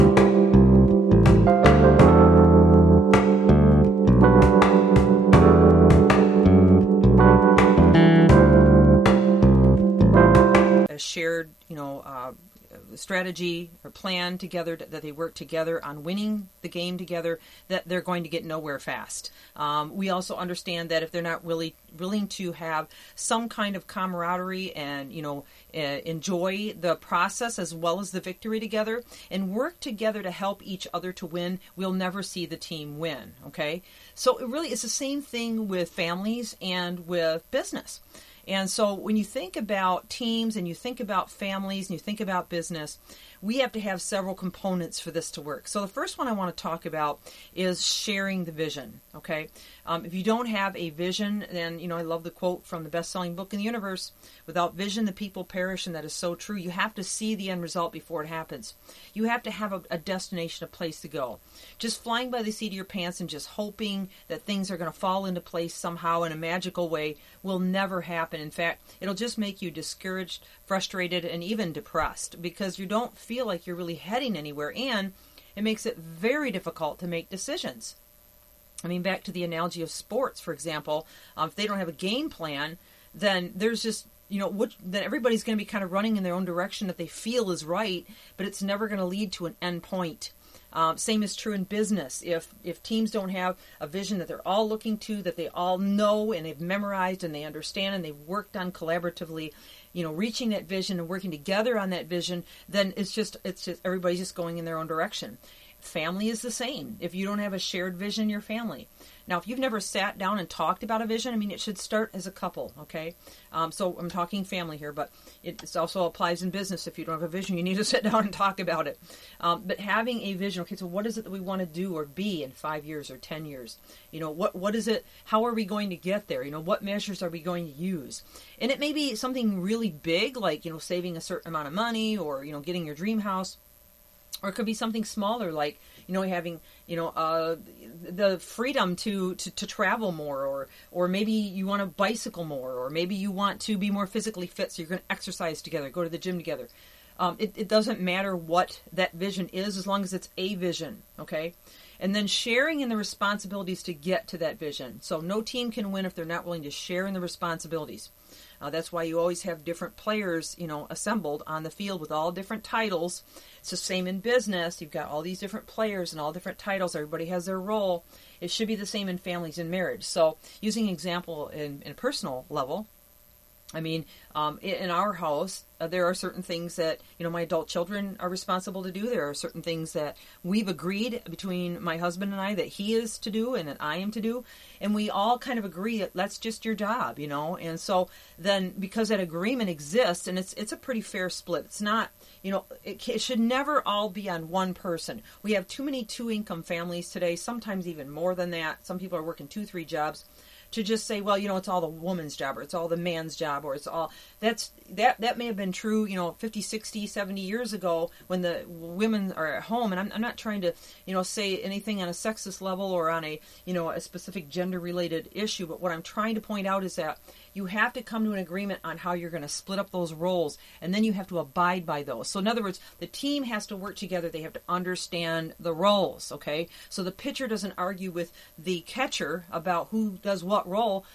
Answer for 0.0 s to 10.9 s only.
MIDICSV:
0, 0, Header, 1, 5, 480
1, 0, Start_track
1, 0, Tempo, 740741
1, 1532, Time_signature, 4, 2, 24, 8
1, 7038, End_track
2, 0, Start_track
2, 0, Title_t, "Tine electric piano"
2, 0, Program_c, 0, 4
2, 0, Control_c, 0, 64, 127
2, 0, Note_on_c, 0, 55, 70
2, 0, Note_on_c, 0, 64, 70
2, 0, Note_on_c, 0, 65, 63
2, 0, Note_on_c, 0, 67, 80
2, 0, Note_on_c, 0, 71, 62
2, 0, Note_on_c, 0, 72, 82
2, 460, Note_off_c, 0, 55, 0
2, 463, Note_off_c, 0, 64, 0
2, 466, Note_off_c, 0, 65, 0
2, 469, Note_off_c, 0, 67, 0
2, 951, Note_on_c, 0, 77, 58
2, 955, Note_off_c, 0, 72, 0
2, 955, Note_on_c, 0, 72, 50
2, 1048, Note_off_c, 0, 77, 0
2, 1051, Note_off_c, 0, 72, 0
2, 1057, Note_on_c, 0, 74, 59
2, 1062, Note_on_c, 0, 69, 52
2, 1183, Note_off_c, 0, 74, 0
2, 1185, Note_off_c, 0, 69, 0
2, 1192, Note_on_c, 0, 72, 58
2, 1194, Note_on_c, 0, 67, 50
2, 1286, Note_on_c, 0, 55, 78
2, 1293, Note_on_c, 0, 62, 72
2, 1299, Control_c, 0, 64, 0
2, 1299, Note_on_c, 0, 66, 77
2, 1305, Note_off_c, 0, 71, 0
2, 1306, Note_on_c, 0, 68, 67
2, 1346, Note_off_c, 0, 68, 0
2, 1348, Note_on_c, 0, 69, 86
2, 1416, Control_c, 0, 64, 127
2, 1417, Note_off_c, 0, 72, 0
2, 1418, Note_off_c, 0, 67, 0
2, 2139, Note_off_c, 0, 55, 0
2, 2143, Note_off_c, 0, 62, 0
2, 2146, Note_off_c, 0, 66, 0
2, 2170, Note_off_c, 0, 69, 0
2, 2728, Note_on_c, 0, 54, 62
2, 2734, Note_on_c, 0, 62, 68
2, 2740, Note_on_c, 0, 66, 68
2, 2748, Note_on_c, 0, 71, 84
2, 2769, Note_on_c, 0, 55, 75
2, 2777, Note_off_c, 0, 54, 0
2, 3371, Note_off_c, 0, 62, 0
2, 3375, Note_off_c, 0, 66, 0
2, 3378, Note_off_c, 0, 71, 0
2, 3389, Note_off_c, 0, 55, 0
2, 3447, Note_on_c, 0, 55, 74
2, 3453, Note_on_c, 0, 62, 64
2, 3460, Note_on_c, 0, 66, 68
2, 3467, Note_on_c, 0, 68, 63
2, 3507, Note_off_c, 0, 68, 0
2, 3509, Note_on_c, 0, 69, 78
2, 4300, Note_off_c, 0, 55, 0
2, 4303, Note_off_c, 0, 62, 0
2, 4306, Note_off_c, 0, 66, 0
2, 4331, Note_off_c, 0, 69, 0
2, 4647, Note_on_c, 0, 54, 59
2, 4654, Note_on_c, 0, 62, 73
2, 4661, Note_on_c, 0, 66, 69
2, 4666, Note_on_c, 0, 71, 84
2, 4689, Note_on_c, 0, 55, 70
2, 4697, Note_off_c, 0, 54, 0
2, 5291, Note_off_c, 0, 62, 0
2, 5295, Note_off_c, 0, 66, 0
2, 5298, Note_off_c, 0, 71, 0
2, 5309, Note_off_c, 0, 55, 0
2, 5370, Note_on_c, 0, 55, 71
2, 5376, Note_on_c, 0, 64, 68
2, 5379, Control_c, 0, 64, 0
2, 5382, Note_on_c, 0, 65, 61
2, 5389, Note_on_c, 0, 72, 76
2, 5488, Control_c, 0, 64, 127
2, 6221, Note_off_c, 0, 55, 0
2, 6224, Note_off_c, 0, 64, 0
2, 6227, Note_off_c, 0, 65, 0
2, 6231, Note_off_c, 0, 72, 0
2, 6566, Note_on_c, 0, 55, 76
2, 6574, Note_on_c, 0, 64, 71
2, 6580, Note_on_c, 0, 65, 70
2, 6586, Note_on_c, 0, 72, 80
2, 7038, Note_off_c, 0, 55, 0
2, 7038, Note_off_c, 0, 64, 0
2, 7038, Note_off_c, 0, 65, 0
2, 7038, Note_off_c, 0, 72, 0
2, 7038, End_track
3, 0, Start_track
3, 0, Title_t, "Fingered electric bass"
3, 0, Program_c, 1, 33
3, 347, Note_on_c, 1, 36, 76
3, 550, Note_off_c, 1, 36, 0
3, 721, Note_on_c, 1, 33, 70
3, 925, Note_off_c, 1, 33, 0
3, 1065, Note_on_c, 1, 38, 84
3, 1269, Note_off_c, 1, 38, 0
3, 1297, Note_on_c, 1, 40, 79
3, 1923, Note_off_c, 1, 40, 0
3, 2261, Note_on_c, 1, 38, 78
3, 2467, Note_off_c, 1, 38, 0
3, 2640, Note_on_c, 1, 35, 75
3, 2844, Note_off_c, 1, 35, 0
3, 3460, Note_on_c, 1, 40, 91
3, 3875, Note_off_c, 1, 40, 0
3, 4183, Note_on_c, 1, 42, 73
3, 4388, Note_off_c, 1, 42, 0
3, 4558, Note_on_c, 1, 35, 77
3, 4763, Note_off_c, 1, 35, 0
3, 5039, Note_on_c, 1, 40, 74
3, 5125, Note_off_c, 1, 40, 0
3, 5147, Note_on_c, 1, 52, 81
3, 5349, Note_off_c, 1, 52, 0
3, 5379, Note_on_c, 1, 38, 87
3, 5795, Note_off_c, 1, 38, 0
3, 6108, Note_on_c, 1, 36, 79
3, 6310, Note_off_c, 1, 36, 0
3, 6484, Note_on_c, 1, 33, 72
3, 6686, Note_off_c, 1, 33, 0
3, 7038, End_track
4, 0, Start_track
4, 0, Title_t, "Cajon"
4, 110, Note_on_c, 9, 38, 97
4, 175, Note_off_c, 9, 38, 0
4, 486, Note_on_c, 9, 38, 29
4, 551, Note_off_c, 9, 38, 0
4, 571, Note_on_c, 9, 38, 37
4, 635, Note_off_c, 9, 38, 0
4, 814, Note_on_c, 9, 36, 86
4, 879, Note_off_c, 9, 36, 0
4, 970, Note_on_c, 9, 38, 31
4, 1035, Note_off_c, 9, 38, 0
4, 1074, Note_on_c, 9, 38, 101
4, 1139, Note_off_c, 9, 38, 0
4, 1292, Note_on_c, 9, 36, 94
4, 1357, Note_off_c, 9, 36, 0
4, 1445, Note_on_c, 9, 38, 17
4, 1510, Note_off_c, 9, 38, 0
4, 1538, Note_on_c, 9, 38, 40
4, 1603, Note_off_c, 9, 38, 0
4, 1774, Note_on_c, 9, 38, 30
4, 1838, Note_off_c, 9, 38, 0
4, 2031, Note_on_c, 9, 38, 98
4, 2096, Note_off_c, 9, 38, 0
4, 2408, Note_on_c, 9, 38, 30
4, 2473, Note_off_c, 9, 38, 0
4, 2491, Note_on_c, 9, 38, 38
4, 2556, Note_off_c, 9, 38, 0
4, 2727, Note_on_c, 9, 38, 32
4, 2792, Note_off_c, 9, 38, 0
4, 2864, Note_on_c, 9, 36, 75
4, 2885, Note_on_c, 9, 38, 30
4, 2929, Note_off_c, 9, 36, 0
4, 2950, Note_off_c, 9, 38, 0
4, 2993, Note_on_c, 9, 38, 91
4, 3058, Note_off_c, 9, 38, 0
4, 3214, Note_on_c, 9, 36, 73
4, 3278, Note_off_c, 9, 36, 0
4, 3365, Note_on_c, 9, 38, 17
4, 3430, Note_off_c, 9, 38, 0
4, 3454, Note_on_c, 9, 36, 101
4, 3519, Note_off_c, 9, 36, 0
4, 3692, Note_on_c, 9, 38, 32
4, 3757, Note_off_c, 9, 38, 0
4, 3826, Note_on_c, 9, 36, 81
4, 3890, Note_off_c, 9, 36, 0
4, 3953, Note_on_c, 9, 38, 94
4, 4017, Note_off_c, 9, 38, 0
4, 4167, Note_on_c, 9, 38, 31
4, 4232, Note_off_c, 9, 38, 0
4, 4316, Note_on_c, 9, 38, 18
4, 4329, Note_off_c, 9, 38, 0
4, 4329, Note_on_c, 9, 38, 31
4, 4394, Note_off_c, 9, 38, 0
4, 4413, Note_on_c, 9, 38, 38
4, 4478, Note_off_c, 9, 38, 0
4, 4650, Note_on_c, 9, 38, 31
4, 4715, Note_off_c, 9, 38, 0
4, 4810, Note_on_c, 9, 38, 33
4, 4875, Note_off_c, 9, 38, 0
4, 4914, Note_on_c, 9, 38, 102
4, 4979, Note_off_c, 9, 38, 0
4, 5142, Note_on_c, 9, 38, 32
4, 5207, Note_off_c, 9, 38, 0
4, 5284, Note_on_c, 9, 38, 31
4, 5349, Note_off_c, 9, 38, 0
4, 5374, Note_on_c, 9, 36, 100
4, 5438, Note_off_c, 9, 36, 0
4, 5612, Note_on_c, 9, 38, 31
4, 5676, Note_off_c, 9, 38, 0
4, 5868, Note_on_c, 9, 38, 98
4, 5933, Note_off_c, 9, 38, 0
4, 6248, Note_on_c, 9, 38, 32
4, 6313, Note_off_c, 9, 38, 0
4, 6333, Note_on_c, 9, 38, 37
4, 6398, Note_off_c, 9, 38, 0
4, 6569, Note_on_c, 9, 38, 31
4, 6634, Note_off_c, 9, 38, 0
4, 6706, Note_on_c, 9, 36, 76
4, 6729, Note_on_c, 9, 38, 33
4, 6770, Note_off_c, 9, 36, 0
4, 6794, Note_off_c, 9, 38, 0
4, 6834, Note_on_c, 9, 38, 97
4, 6899, Note_off_c, 9, 38, 0
4, 7038, End_track
5, 0, Start_track
5, 0, Title_t, "Muted fingered electric bass strokes"
5, 587, Note_on_c, 9, 29, 40
5, 652, Note_off_c, 9, 29, 0
5, 2503, Note_on_c, 9, 29, 40
5, 2568, Note_off_c, 9, 29, 0
5, 4424, Note_on_c, 9, 29, 39
5, 4489, Note_off_c, 9, 29, 0
5, 4904, Note_on_c, 9, 29, 41
5, 4968, Note_off_c, 9, 29, 0
5, 6349, Note_on_c, 9, 29, 38
5, 6414, Note_off_c, 9, 29, 0
5, 7038, End_track
0, 0, End_of_file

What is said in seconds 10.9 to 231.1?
a shared, you know, uh, strategy or plan together that they work together on winning the game together that they're going to get nowhere fast. Um, we also understand that if they're not really willing to have some kind of camaraderie and you know uh, enjoy the process as well as the victory together and work together to help each other to win we'll never see the team win okay? So it really is the same thing with families and with business and so when you think about teams and you think about families and you think about business, we have to have several components for this to work. So the first one I want to talk about is sharing the vision. Okay, um, if you don't have a vision, then you know I love the quote from the best-selling book in the universe: "Without vision, the people perish," and that is so true. You have to see the end result before it happens. You have to have a, a destination, a place to go. Just flying by the seat of your pants and just hoping that things are going to fall into place somehow in a magical way will never happen. In fact, it'll just make you discouraged, frustrated, and even depressed because you don't feel like you're really heading anywhere, and it makes it very difficult to make decisions. I mean, back to the analogy of sports, for example, um, if they don't have a game plan, then there's just you know what then everybody's going to be kind of running in their own direction that they feel is right, but it's never going to lead to an end point. Um, same is true in business. If if teams don't have a vision that they're all looking to, that they all know and they've memorized and they understand and they've worked on collaboratively, you know, reaching that vision and working together on that vision, then it's just it's just everybody's just going in their own direction. Family is the same. If you don't have a shared vision, your family. Now, if you've never sat down and talked about a vision, I mean, it should start as a couple, okay? Um, so I'm talking family here, but it also applies in business. If you don't have a vision, you need to sit down and talk about it. Um, but having a vision, okay, so what is it that we want to do or be in five years or ten years? You know, what what is it? How are we going to get there? You know, what measures are we going to use? And it may be something really big, like you know, saving a certain amount of money or you know, getting your dream house or it could be something smaller like you know having you know uh, the freedom to, to, to travel more or or maybe you want to bicycle more or maybe you want to be more physically fit so you're going to exercise together go to the gym together um, it, it doesn't matter what that vision is as long as it's a vision okay and then sharing in the responsibilities to get to that vision so no team can win if they're not willing to share in the responsibilities uh, that's why you always have different players, you know, assembled on the field with all different titles. It's the same in business. You've got all these different players and all different titles. Everybody has their role. It should be the same in families and marriage. So, using an example in, in a personal level, I mean, um, in our house, uh, there are certain things that you know my adult children are responsible to do. There are certain things that we've agreed between my husband and I that he is to do and that I am to do, and we all kind of agree that that's just your job, you know. And so then, because that agreement exists, and it's it's a pretty fair split. It's not, you know, it, it should never all be on one person. We have too many two income families today. Sometimes even more than that. Some people are working two, three jobs to just say, well, you know, it's all the woman's job or it's all the man's job or it's all that's that that may have been true, you know, 50, 60, 70 years ago when the women are at home and I'm, I'm not trying to, you know, say anything on a sexist level or on a, you know, a specific gender related issue, but what I'm trying to point out is that you have to come to an agreement on how you're going to split up those roles and then you have to abide by those. So in other words, the team has to work together. They have to understand the roles, okay? So the pitcher doesn't argue with the catcher about who does what role.